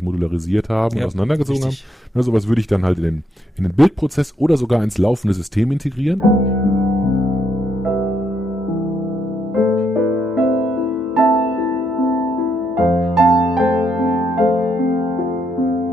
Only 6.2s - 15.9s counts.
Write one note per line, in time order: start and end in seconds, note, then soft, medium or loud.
6.22 9.50 C2 soft
6.22 7.81 B4 soft
6.22 7.80 F#5 medium
6.63 8.22 G2 soft
7.03 8.65 C3 soft
7.85 9.50 G4 soft
7.85 9.50 B4 soft
7.85 8.65 E5 medium
8.68 9.51 E3 soft
9.54 12.75 A2 medium
9.54 9.93 A4 medium
9.54 9.96 C5 medium
9.96 10.75 E4 soft
9.96 10.34 B4 medium
9.96 10.37 D5 medium
10.36 11.15 C4 soft
10.36 11.15 C5 soft
10.36 11.17 E5 medium
10.77 11.56 E4 soft
11.16 11.97 C4 soft
11.16 12.35 E5 medium
11.16 12.34 A5 medium
11.58 12.37 E4 soft
11.98 12.76 C4 soft
12.38 12.77 E4 soft
12.77 15.92 F2 medium
12.77 13.16 C5 medium
12.77 13.17 F5 medium
13.17 13.98 C4 soft
13.17 13.56 F5 medium
13.17 13.59 A5 medium
13.57 14.38 A3 soft
13.57 14.35 C5 medium
13.57 14.41 G5 medium
13.99 14.77 C4 soft
14.38 15.92 A3 medium
14.38 15.54 C5 medium
14.38 15.53 F5 medium
14.79 15.56 C4 soft
15.18 15.92 F4 medium
15.58 15.92 C4 soft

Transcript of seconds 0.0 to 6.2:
modularisiert haben ja, und auseinandergezogen richtig. haben. Na, sowas würde ich dann halt in den, in den Bildprozess oder sogar ins laufende System integrieren.